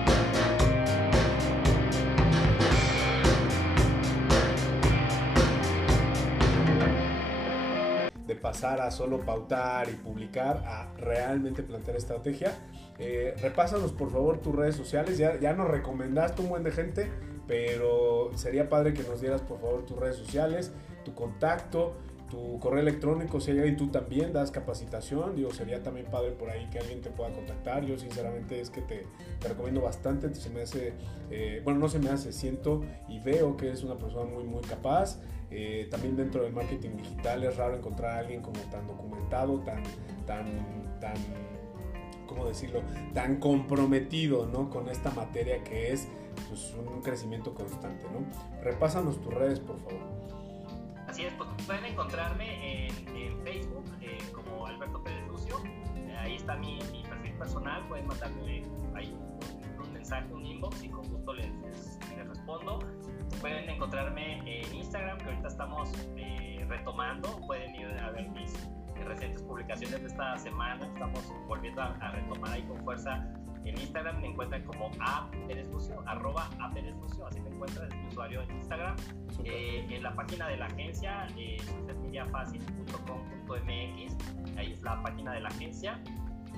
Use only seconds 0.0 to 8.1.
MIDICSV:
0, 0, Header, 1, 7, 480
1, 0, Start_track
1, 0, Tempo, 527704
1, 548, Time_signature, 4, 2, 24, 8
1, 7359, End_track
2, 0, Start_track
2, 0, Title_t, "Tonewheel organ"
2, 0, Program_c, 0, 16
2, 0, Note_on_c, 0, 65, 69
2, 0, Note_on_c, 0, 70, 64
2, 0, Note_on_c, 0, 80, 60
2, 0, Note_on_c, 0, 85, 73
2, 512, Note_off_c, 0, 85, 0
2, 518, Note_off_c, 0, 80, 0
2, 520, Note_off_c, 0, 65, 0
2, 531, Note_off_c, 0, 70, 0
2, 553, Note_on_c, 0, 84, 75
2, 554, Note_on_c, 0, 79, 60
2, 555, Note_on_c, 0, 72, 67
2, 560, Note_on_c, 0, 63, 69
2, 2453, Note_off_c, 0, 79, 0
2, 2453, Note_off_c, 0, 84, 0
2, 2454, Note_off_c, 0, 72, 0
2, 2456, Note_off_c, 0, 63, 0
2, 2478, Note_on_c, 0, 63, 64
2, 2482, Note_on_c, 0, 72, 61
2, 2485, Note_on_c, 0, 84, 70
2, 2486, Note_on_c, 0, 79, 57
2, 4379, Note_off_c, 0, 79, 0
2, 4399, Note_on_c, 0, 77, 63
2, 6277, Note_off_c, 0, 63, 0
2, 6279, Note_off_c, 0, 72, 0
2, 6280, Note_off_c, 0, 84, 0
2, 6294, Note_off_c, 0, 77, 0
2, 6326, Note_on_c, 0, 65, 73
2, 6331, Note_on_c, 0, 75, 65
2, 6341, Note_on_c, 0, 80, 68
2, 6344, Note_on_c, 0, 84, 73
2, 7359, Note_off_c, 0, 65, 0
2, 7359, Note_off_c, 0, 75, 0
2, 7359, Note_off_c, 0, 80, 0
2, 7359, Note_off_c, 0, 84, 0
2, 7359, End_track
3, 0, Start_track
3, 0, Title_t, "Clean electric guitar"
3, 0, Program_c, 1, 27
3, 0, Note_on_c, 1, 77, 102
3, 314, Note_off_c, 1, 77, 0
3, 317, Note_on_c, 1, 75, 84
3, 1958, Note_off_c, 1, 75, 0
3, 5844, Note_on_c, 1, 70, 74
3, 6313, Note_off_c, 1, 70, 0
3, 6316, Note_on_c, 1, 72, 87
3, 6778, Note_off_c, 1, 72, 0
3, 6789, Note_on_c, 1, 72, 93
3, 7032, Note_on_c, 1, 75, 96
3, 7036, Note_off_c, 1, 72, 0
3, 7273, Note_on_c, 1, 72, 91
3, 7277, Note_off_c, 1, 75, 0
3, 7359, Note_off_c, 1, 72, 0
3, 7359, End_track
4, 0, Start_track
4, 0, Title_t, "Overdriven electric guitar"
4, 0, Program_c, 2, 29
4, 0, Note_on_c, 2, 46, 67
4, 0, Note_on_c, 2, 53, 66
4, 0, Note_on_c, 2, 58, 68
4, 0, Note_on_c, 2, 61, 74
4, 0, Note_on_c, 2, 65, 69
4, 535, Note_off_c, 2, 46, 0
4, 547, Note_off_c, 2, 53, 0
4, 551, Note_off_c, 2, 58, 0
4, 551, Note_on_c, 2, 51, 67
4, 555, Note_off_c, 2, 61, 0
4, 556, Note_off_c, 2, 65, 0
4, 557, Note_on_c, 2, 55, 68
4, 563, Note_on_c, 2, 60, 74
4, 566, Note_on_c, 2, 67, 73
4, 2467, Note_off_c, 2, 51, 0
4, 2472, Note_off_c, 2, 55, 0
4, 2477, Note_off_c, 2, 60, 0
4, 2479, Note_off_c, 2, 67, 0
4, 7359, End_track
5, 0, Start_track
5, 0, Title_t, "Overdriven electric guitar"
5, 0, Program_c, 3, 29
5, 0, Note_on_c, 3, 53, 71
5, 0, Note_on_c, 3, 56, 77
5, 0, Note_on_c, 3, 61, 73
5, 60, Note_on_c, 3, 65, 72
5, 280, Note_off_c, 3, 61, 0
5, 291, Note_on_c, 3, 61, 73
5, 539, Note_off_c, 3, 61, 0
5, 539, Note_on_c, 3, 48, 69
5, 543, Note_off_c, 3, 56, 0
5, 544, Note_off_c, 3, 65, 0
5, 546, Note_off_c, 3, 53, 0
5, 778, Note_on_c, 3, 51, 72
5, 1029, Note_on_c, 3, 55, 69
5, 1255, Note_off_c, 3, 51, 0
5, 1266, Note_on_c, 3, 51, 64
5, 1512, Note_off_c, 3, 55, 0
5, 1523, Note_on_c, 3, 55, 71
5, 1745, Note_off_c, 3, 48, 0
5, 1762, Note_on_c, 3, 60, 70
5, 2007, Note_on_c, 3, 67, 76
5, 2220, Note_off_c, 3, 60, 0
5, 2231, Note_on_c, 3, 60, 71
5, 2453, Note_off_c, 3, 51, 0
5, 2453, Note_on_c, 3, 48, 91
5, 2460, Note_off_c, 3, 55, 0
5, 2464, Note_on_c, 3, 51, 89
5, 2470, Note_off_c, 3, 60, 0
5, 2471, Note_on_c, 3, 55, 82
5, 2475, Note_off_c, 3, 67, 0
5, 2481, Note_on_c, 3, 60, 95
5, 2486, Note_on_c, 3, 67, 97
5, 3172, Note_off_c, 3, 51, 0
5, 3175, Note_off_c, 3, 67, 0
5, 3179, Note_on_c, 3, 67, 76
5, 3188, Note_off_c, 3, 60, 0
5, 3192, Note_on_c, 3, 60, 68
5, 3194, Note_off_c, 3, 55, 0
5, 3198, Note_on_c, 3, 55, 76
5, 3209, Note_on_c, 3, 51, 71
5, 3211, Note_off_c, 3, 48, 0
5, 3215, Note_on_c, 3, 48, 71
5, 3890, Note_off_c, 3, 67, 0
5, 3898, Note_off_c, 3, 48, 0
5, 3899, Note_off_c, 3, 55, 0
5, 3905, Note_off_c, 3, 51, 0
5, 3909, Note_on_c, 3, 48, 73
5, 3917, Note_on_c, 3, 51, 79
5, 3923, Note_on_c, 3, 55, 85
5, 3933, Note_off_c, 3, 60, 0
5, 3936, Note_on_c, 3, 60, 85
5, 3940, Note_on_c, 3, 67, 82
5, 4375, Note_off_c, 3, 48, 0
5, 4379, Note_off_c, 3, 51, 0
5, 4382, Note_off_c, 3, 55, 0
5, 4387, Note_on_c, 3, 48, 79
5, 4390, Note_off_c, 3, 67, 0
5, 4394, Note_on_c, 3, 51, 91
5, 4409, Note_off_c, 3, 60, 0
5, 4410, Note_on_c, 3, 55, 97
5, 4413, Note_on_c, 3, 60, 96
5, 4418, Note_on_c, 3, 67, 111
5, 5089, Note_off_c, 3, 67, 0
5, 5094, Note_off_c, 3, 48, 0
5, 5097, Note_off_c, 3, 51, 0
5, 5100, Note_on_c, 3, 67, 87
5, 5102, Note_off_c, 3, 60, 0
5, 5105, Note_off_c, 3, 55, 0
5, 5113, Note_on_c, 3, 60, 78
5, 5120, Note_on_c, 3, 55, 73
5, 5125, Note_on_c, 3, 51, 69
5, 5136, Note_on_c, 3, 48, 62
5, 5803, Note_off_c, 3, 48, 0
5, 5810, Note_off_c, 3, 67, 0
5, 5812, Note_off_c, 3, 51, 0
5, 5814, Note_on_c, 3, 48, 80
5, 5817, Note_off_c, 3, 55, 0
5, 5817, Note_off_c, 3, 60, 0
5, 5823, Note_on_c, 3, 51, 79
5, 5828, Note_on_c, 3, 55, 85
5, 5832, Note_on_c, 3, 60, 80
5, 5842, Note_on_c, 3, 67, 93
5, 6287, Note_off_c, 3, 48, 0
5, 6291, Note_off_c, 3, 51, 0
5, 6294, Note_off_c, 3, 55, 0
5, 6296, Note_off_c, 3, 60, 0
5, 6301, Note_off_c, 3, 67, 0
5, 6318, Note_on_c, 3, 41, 79
5, 6321, Note_on_c, 3, 48, 88
5, 6324, Note_on_c, 3, 53, 93
5, 6336, Note_on_c, 3, 56, 96
5, 6336, Note_on_c, 3, 60, 96
5, 6343, Note_on_c, 3, 65, 100
5, 6784, Note_off_c, 3, 53, 0
5, 6788, Note_on_c, 3, 53, 72
5, 6791, Note_off_c, 3, 56, 0
5, 6794, Note_on_c, 3, 56, 82
5, 6800, Note_off_c, 3, 60, 0
5, 6804, Note_on_c, 3, 60, 78
5, 6811, Note_off_c, 3, 65, 0
5, 6815, Note_on_c, 3, 65, 81
5, 7019, Note_off_c, 3, 65, 0
5, 7020, Note_off_c, 3, 60, 0
5, 7023, Note_on_c, 3, 65, 75
5, 7031, Note_on_c, 3, 60, 75
5, 7034, Note_off_c, 3, 48, 0
5, 7038, Note_off_c, 3, 56, 0
5, 7042, Note_on_c, 3, 56, 60
5, 7048, Note_off_c, 3, 53, 0
5, 7051, Note_on_c, 3, 53, 56
5, 7235, Note_off_c, 3, 41, 0
5, 7239, Note_on_c, 3, 41, 104
5, 7250, Note_off_c, 3, 53, 0
5, 7254, Note_on_c, 3, 53, 95
5, 7256, Note_off_c, 3, 56, 0
5, 7256, Note_on_c, 3, 48, 102
5, 7257, Note_off_c, 3, 60, 0
5, 7259, Note_on_c, 3, 56, 101
5, 7268, Note_off_c, 3, 65, 0
5, 7268, Note_on_c, 3, 60, 100
5, 7272, Note_on_c, 3, 65, 107
5, 7359, Note_off_c, 3, 41, 0
5, 7359, Note_off_c, 3, 48, 0
5, 7359, Note_off_c, 3, 53, 0
5, 7359, Note_off_c, 3, 56, 0
5, 7359, Note_off_c, 3, 60, 0
5, 7359, Note_off_c, 3, 65, 0
5, 7359, End_track
6, 0, Start_track
6, 0, Title_t, "Picked electric bass"
6, 0, Program_c, 4, 34
6, 67, Note_on_c, 4, 34, 87
6, 268, Note_off_c, 4, 34, 0
6, 316, Note_on_c, 4, 34, 95
6, 513, Note_off_c, 4, 34, 0
6, 543, Note_on_c, 4, 36, 97
6, 746, Note_off_c, 4, 36, 0
6, 795, Note_on_c, 4, 43, 92
6, 993, Note_off_c, 4, 43, 0
6, 1025, Note_on_c, 4, 36, 93
6, 1428, Note_off_c, 4, 36, 0
6, 1503, Note_on_c, 4, 36, 87
6, 1706, Note_off_c, 4, 36, 0
6, 1755, Note_on_c, 4, 36, 86
6, 1953, Note_off_c, 4, 36, 0
6, 1982, Note_on_c, 4, 36, 92
6, 2185, Note_off_c, 4, 36, 0
6, 2225, Note_on_c, 4, 31, 93
6, 2427, Note_off_c, 4, 31, 0
6, 2468, Note_on_c, 4, 36, 98
6, 2683, Note_off_c, 4, 36, 0
6, 2715, Note_on_c, 4, 36, 85
6, 2926, Note_off_c, 4, 36, 0
6, 2950, Note_on_c, 4, 36, 92
6, 3164, Note_off_c, 4, 36, 0
6, 3195, Note_on_c, 4, 41, 85
6, 3407, Note_off_c, 4, 41, 0
6, 3430, Note_on_c, 4, 36, 84
6, 3644, Note_off_c, 4, 36, 0
6, 3674, Note_on_c, 4, 36, 90
6, 3886, Note_off_c, 4, 36, 0
6, 3907, Note_on_c, 4, 36, 89
6, 4122, Note_off_c, 4, 36, 0
6, 4148, Note_on_c, 4, 36, 91
6, 4363, Note_off_c, 4, 36, 0
6, 4389, Note_on_c, 4, 36, 97
6, 4603, Note_off_c, 4, 36, 0
6, 4630, Note_on_c, 4, 36, 87
6, 4844, Note_off_c, 4, 36, 0
6, 4875, Note_on_c, 4, 36, 95
6, 5087, Note_off_c, 4, 36, 0
6, 5110, Note_on_c, 4, 41, 83
6, 5324, Note_off_c, 4, 41, 0
6, 5353, Note_on_c, 4, 36, 91
6, 5566, Note_off_c, 4, 36, 0
6, 5588, Note_on_c, 4, 36, 90
6, 5803, Note_off_c, 4, 36, 0
6, 5827, Note_on_c, 4, 36, 94
6, 6042, Note_off_c, 4, 36, 0
6, 6066, Note_on_c, 4, 36, 80
6, 6281, Note_off_c, 4, 36, 0
6, 7359, End_track
7, 0, Start_track
7, 0, Title_t, "Drums"
7, 63, Note_on_c, 9, 36, 114
7, 66, Note_on_c, 9, 42, 85
7, 71, Note_on_c, 9, 38, 107
7, 154, Note_off_c, 9, 36, 0
7, 157, Note_off_c, 9, 42, 0
7, 162, Note_off_c, 9, 38, 0
7, 302, Note_on_c, 9, 42, 65
7, 306, Note_on_c, 9, 38, 70
7, 393, Note_off_c, 9, 42, 0
7, 397, Note_off_c, 9, 38, 0
7, 535, Note_on_c, 9, 42, 89
7, 542, Note_on_c, 9, 36, 109
7, 626, Note_off_c, 9, 42, 0
7, 633, Note_off_c, 9, 36, 0
7, 781, Note_on_c, 9, 42, 63
7, 872, Note_off_c, 9, 42, 0
7, 1024, Note_on_c, 9, 36, 109
7, 1030, Note_on_c, 9, 42, 89
7, 1035, Note_on_c, 9, 38, 114
7, 1115, Note_off_c, 9, 36, 0
7, 1121, Note_off_c, 9, 42, 0
7, 1126, Note_off_c, 9, 38, 0
7, 1269, Note_on_c, 9, 42, 64
7, 1360, Note_off_c, 9, 42, 0
7, 1498, Note_on_c, 9, 42, 90
7, 1502, Note_on_c, 9, 36, 106
7, 1589, Note_off_c, 9, 42, 0
7, 1593, Note_off_c, 9, 36, 0
7, 1742, Note_on_c, 9, 42, 68
7, 1833, Note_off_c, 9, 42, 0
7, 1981, Note_on_c, 9, 48, 61
7, 1983, Note_on_c, 9, 36, 106
7, 2072, Note_off_c, 9, 48, 0
7, 2074, Note_off_c, 9, 36, 0
7, 2101, Note_on_c, 9, 38, 64
7, 2192, Note_off_c, 9, 38, 0
7, 2225, Note_on_c, 9, 36, 81
7, 2316, Note_off_c, 9, 36, 0
7, 2356, Note_on_c, 9, 38, 89
7, 2447, Note_off_c, 9, 38, 0
7, 2467, Note_on_c, 9, 36, 104
7, 2468, Note_on_c, 9, 49, 113
7, 2558, Note_off_c, 9, 36, 0
7, 2559, Note_off_c, 9, 49, 0
7, 2704, Note_on_c, 9, 42, 65
7, 2795, Note_off_c, 9, 42, 0
7, 2947, Note_on_c, 9, 42, 96
7, 2948, Note_on_c, 9, 36, 111
7, 2951, Note_on_c, 9, 38, 103
7, 3038, Note_off_c, 9, 42, 0
7, 3039, Note_off_c, 9, 36, 0
7, 3042, Note_off_c, 9, 38, 0
7, 3180, Note_on_c, 9, 42, 66
7, 3271, Note_off_c, 9, 42, 0
7, 3429, Note_on_c, 9, 36, 110
7, 3432, Note_on_c, 9, 42, 100
7, 3520, Note_off_c, 9, 36, 0
7, 3523, Note_off_c, 9, 42, 0
7, 3666, Note_on_c, 9, 42, 70
7, 3756, Note_off_c, 9, 42, 0
7, 3909, Note_on_c, 9, 36, 103
7, 3912, Note_on_c, 9, 42, 101
7, 3917, Note_on_c, 9, 38, 118
7, 4000, Note_off_c, 9, 36, 0
7, 4003, Note_off_c, 9, 42, 0
7, 4008, Note_off_c, 9, 38, 0
7, 4155, Note_on_c, 9, 42, 69
7, 4246, Note_off_c, 9, 42, 0
7, 4388, Note_on_c, 9, 42, 96
7, 4393, Note_on_c, 9, 36, 117
7, 4479, Note_off_c, 9, 42, 0
7, 4484, Note_off_c, 9, 36, 0
7, 4633, Note_on_c, 9, 42, 67
7, 4724, Note_off_c, 9, 42, 0
7, 4873, Note_on_c, 9, 36, 118
7, 4874, Note_on_c, 9, 42, 96
7, 4878, Note_on_c, 9, 38, 113
7, 4964, Note_off_c, 9, 36, 0
7, 4965, Note_off_c, 9, 42, 0
7, 4969, Note_off_c, 9, 38, 0
7, 5120, Note_on_c, 9, 42, 66
7, 5211, Note_off_c, 9, 42, 0
7, 5353, Note_on_c, 9, 36, 115
7, 5361, Note_on_c, 9, 42, 97
7, 5444, Note_off_c, 9, 36, 0
7, 5452, Note_off_c, 9, 42, 0
7, 5589, Note_on_c, 9, 42, 67
7, 5680, Note_off_c, 9, 42, 0
7, 5826, Note_on_c, 9, 38, 63
7, 5828, Note_on_c, 9, 36, 109
7, 5917, Note_off_c, 9, 38, 0
7, 5919, Note_off_c, 9, 36, 0
7, 5941, Note_on_c, 9, 48, 64
7, 6032, Note_off_c, 9, 48, 0
7, 6064, Note_on_c, 9, 45, 81
7, 6155, Note_off_c, 9, 45, 0
7, 6188, Note_on_c, 9, 43, 91
7, 6279, Note_off_c, 9, 43, 0
7, 7359, End_track
0, 0, End_of_file